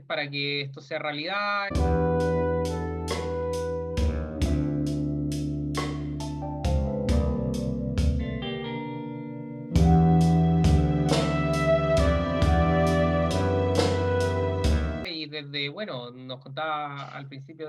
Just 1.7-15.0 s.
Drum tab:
HH |xxxxxx|xxxxxx|xxx---|xxxxxx|
SD |---r--|---r--|------|---o--|
BD |o----o|o----o|o-o---|o-o--o|

HH |xxxxxx|
SD |---o--|
BD |o----o|